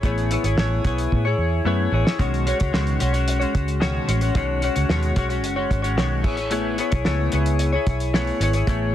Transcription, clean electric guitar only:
0.04 A3 B3 E4 G#4 C#5
0.31 B3 E4 G#4 C#5
0.45 E4 G#4 C#5
0.58 A3 B3 E4 G#4 C#5
0.84 B3 E4 G#4 C#5
1.25 E4 G#4 C#5
1.65 A3 B3 E4 G#4 C#5
1.91 B3 E4 G#4 C#5
2.05 E4 G#4 C#5
2.19 B2 D#3 G#3 C#4 F#4 C#5
2.46 G#3 C#4 F#4 C#5
2.59 G#3 C#4 F#4 C#5
2.72 B2 D#3 G#3 C#4 F#4 C#5
2.99 G#3 C#4 F#4 C#5
3.13 G#3 C#4 F#4 C#5
3.39 G#3 C#4 F#4 C#5
3.80 B2 D#3 G#3 C#4 F#4 C#5
4.08 G#3 C#4 F#4 C#5
4.22 G#3 C#4 F#4 C#5
4.35 B2 D#3 G#3 C#4 F#4 C#5
4.62 G#3 C#4 F#4 C#5
4.75 G#3 C#4 F#4 C#5
4.89 B2 D#3 G#3 C#4 F#4 C#5
5.16 G#3 C#4 F#4 C#5
5.29 G#3 C#4 F#4 C#5
5.56 G#3 C#4 F#4 C#5
5.82 G#3 C#4 F#4 C#5
5.97 B2 D#3 G#3 C#4 F#4 C#5
6.23 B3 E4 G#4 C#5
6.37 E4 G#4 C#5
6.50 A3 B3 E4 G#4 C#5
6.78 B3 E4 G#4 C#5
6.91 E4 G#4 C#5
7.05 A3 B3 E4 G#4 C#5
7.32 B3 E4 G#4 C#5
7.72 E4 G#4 C#5
8.14 A3 B3 E4 G#4 C#5
8.40 B3 E4 G#4 C#5
8.54 E4 G#4 C#5
8.68 A3 B3 E4 G#4 C#5

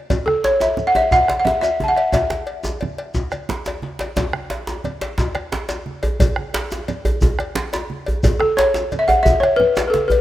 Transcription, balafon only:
0.26 A4
0.45 C#5
0.61 E5
0.87 F#5
0.96 E5
1.12 F#5
1.40 F#5
1.45 E5
1.61 E5
1.84 A5
1.88 F#5
1.96 E5
2.12 E5
8.40 A4
8.57 C#5
8.99 E5
9.08 F#5
9.23 E5
9.40 C#5
9.56 B4
9.88 A4 B4
10.08 B4

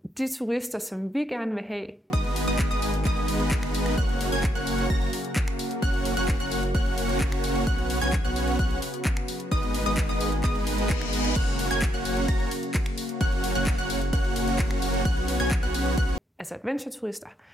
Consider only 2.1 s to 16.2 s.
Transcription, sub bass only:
2.13 G#1
2.48 G#1
2.71 G#1
3.05 G#1
3.98 F#1
4.32 F#1
4.55 F#1
4.90 F#1
5.82 F#1
6.17 F#1
6.40 F#1
6.75 F#1
7.67 B1
8.01 B1
8.25 B1
8.59 B1
9.52 G#1
9.86 G#1
10.09 G#1
10.44 G#1
11.36 F#1
11.71 F#1
11.94 F#1
12.28 F#1
13.21 F#1
13.55 F#1
13.78 F#1
14.13 F#1
15.05 B1
15.40 B1
15.63 B1
15.98 B1

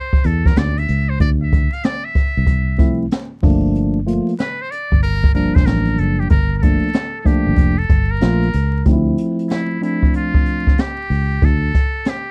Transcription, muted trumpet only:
Already playing: C5
0.26 A4
0.47 A#4
0.58 D5
0.78 E5
1.09 C5
1.21 D5
1.43 E5
1.73 F5
1.85 D5
2.05 E5
4.40 B4
4.62 C5
4.71 D5
5.03 A#4
5.35 A#4
5.55 C5
5.66 A#4
5.99 A4
6.20 G4
6.31 A#4
6.57 A#4
6.62 A4
7.20 A4
7.27 G4
7.78 A4
8.11 A#4
9.51 E4
9.84 E4
10.16 F4
10.80 G4
11.45 A4
12.09 G4

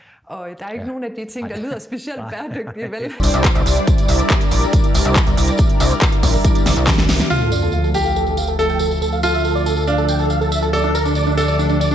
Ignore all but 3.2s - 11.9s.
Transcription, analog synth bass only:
3.23 C2
3.34 C2
3.55 C2
3.66 C2
4.09 C2
4.52 A#1
4.95 C2
5.05 C2
5.27 C2
5.37 C2
5.80 C2
6.23 A#1
6.66 C2
6.77 C2
6.98 C2
7.09 C2
7.30 D2

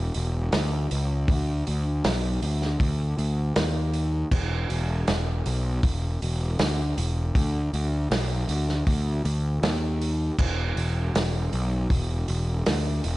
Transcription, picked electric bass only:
Already playing: E1
0.16 E1
0.53 D2
0.91 C#2
1.29 D2
1.68 D2
2.05 B1
2.42 D2
2.80 D2
3.18 D2
3.57 D#2
4.31 E1
4.70 E1
5.08 E1
5.46 B1
5.83 E1
6.22 E1
6.59 D2
6.98 E1
7.35 D2
7.73 D2
8.11 B1
8.49 D2
8.87 D2
9.25 D2
9.63 D#2
10.39 E1
10.76 E1
11.14 E1
11.53 B1
11.90 E1
12.29 E1
12.67 D2
13.05 E1

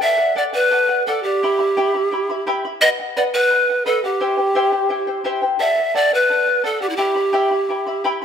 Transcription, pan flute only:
0.03 E5
0.38 D5
0.55 B4
1.07 A4
1.23 G4
2.81 D#5
3.17 D5
3.34 B4
3.86 A4
4.04 G4
5.60 E5
5.96 D5
6.14 B4
6.65 A4
6.82 G4
6.89 E4
6.96 G4

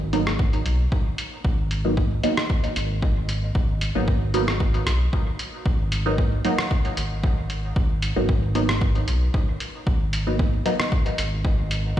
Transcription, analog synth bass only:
Already playing: G#1
0.66 B1
1.45 G#1
2.76 G#1
3.55 G#1
3.95 G#1
4.87 B1
5.66 G#1
6.97 G#1
7.76 G#1
8.16 G#1
9.08 B1
9.87 G#1
11.18 G#1

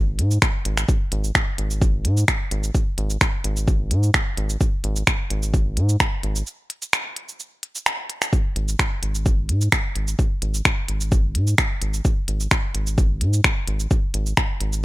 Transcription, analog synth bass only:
Already playing: G#1
0.19 G#2
0.65 G#1
1.12 G#1
1.58 G#1
2.05 G#2
2.51 G#1
2.98 G#1
3.44 G#1
3.91 G#2
4.37 G#1
4.84 G#1
5.30 G#1
5.77 G#2
6.23 G#1
8.56 G#1
9.03 G#1
9.49 G#2
9.96 G#1
10.42 G#1
10.89 G#1
11.35 G#2
11.82 G#1
12.28 G#1
12.75 G#1
13.21 G#2
13.68 G#1
14.14 G#1
14.61 G#1

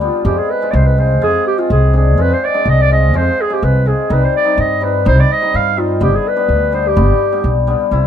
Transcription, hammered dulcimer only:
0.01 G3 B3 D4
0.25 G#3 C4 F4
0.62 G#3 C4 F4
0.98 G#3 C4 F4
1.22 G#3 C4 F4
1.58 G#3 C4 F4
1.93 G#3 C4 D4
2.17 G#3 C4 F4
2.54 G#3 C4 D4
2.91 G#3 C4 F4
3.14 G#3 C4 F4
3.50 G#3 C4 F4
3.86 G#3 C4 F4
4.09 G3 C4 D#4
4.44 G3 C4 D#4
4.81 G3 C4 D#4
5.05 G3 C4 D#4
5.41 G3 C4 D#4
5.77 G3 C4 D#4
6.00 G3 B3 D4
6.36 G3 B3 D4
6.72 G3 B3 D4
6.96 G3 B3 D4
7.32 G3 B3 D4
7.67 G3 B3 D4
7.91 G3 C4 E4

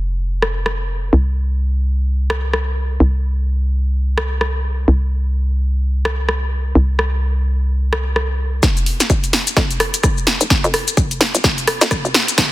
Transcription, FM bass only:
Already playing: F1
1.13 C2
3.00 C2
4.88 C2
6.75 C2
8.63 F1
9.10 G#1
9.57 F2
10.03 F1
10.41 F1
10.64 F2
11.21 F1
11.35 G1
11.81 F2
12.05 G#1
12.38 F1

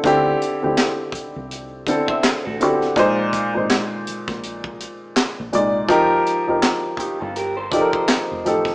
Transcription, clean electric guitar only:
2.08 C5 E5
2.23 A4 C5
2.45 F#4 A4
6.99 D#4 G4
7.20 F4 A4
7.36 G4 A#4
7.57 A4 C5
7.71 A#4 D5
7.92 C5 D#5

